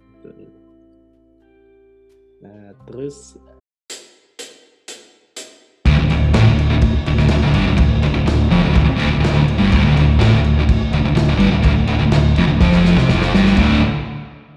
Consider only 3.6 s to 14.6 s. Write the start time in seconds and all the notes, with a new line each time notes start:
3.90 closed hi-hat
4.39 closed hi-hat
4.88 closed hi-hat
5.36 closed hi-hat
5.85 D1 D2, kick, crash
5.97 D1 D2
6.10 D1 D2, crash
6.34 A1 A2, snare, crash
6.46 D1 D2
6.59 crash
6.70 D1 D2
6.82 kick, crash
7.06 D1 D2, crash
7.17 D1 D2, snare
7.28 D1 D2, snare, crash
7.43 D1 D2
7.54 G1 G2, crash
7.67 D1 D2
7.76 D1 D2, kick, crash
8.03 D1 D2, crash
8.14 D1 D2
8.26 D1 D2, snare, crash
8.50 F1 F2, crash
8.63 D1 D2
8.73 D1 D2, kick, crash
8.84 muted distorted electric guitar stroke
8.90 muted picked electric bass stroke
8.98 D2, crash
9.03 D1
9.11 D1 D2
9.21 D2, snare, crash
9.27 D1
9.34 D2
9.39 D1
9.48 crash
9.58 G1 G2
9.71 D1 D2, kick, crash
9.83 D1 D2
9.95 D1 D2, crash
10.18 A1 A2, snare, crash
10.30 D1 D2
10.44 crash
10.56 D1 D2
10.69 kick, crash
10.91 D1 D2, crash
11.02 D1 D2
11.15 D1 D2, snare, crash
11.26 D1 D2
11.36 G1 G2, crash
11.49 D1 D2
11.63 D1 D2, kick, crash
11.86 D1 D2, crash
11.99 D1 D2
12.09 D1 D2, snare, crash
12.36 F1 F2, crash
12.47 D1 D2
12.60 F1 F2, kick, snare
12.72 snare
12.85 snare
12.95 C2 C3, snare
13.08 F1 F2, snare
13.22 snare
13.30 G1
13.34 G2, snare
13.46 snare
13.57 D1 D2 A2 D3, kick, crash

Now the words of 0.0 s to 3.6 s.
Betul. Nah, terus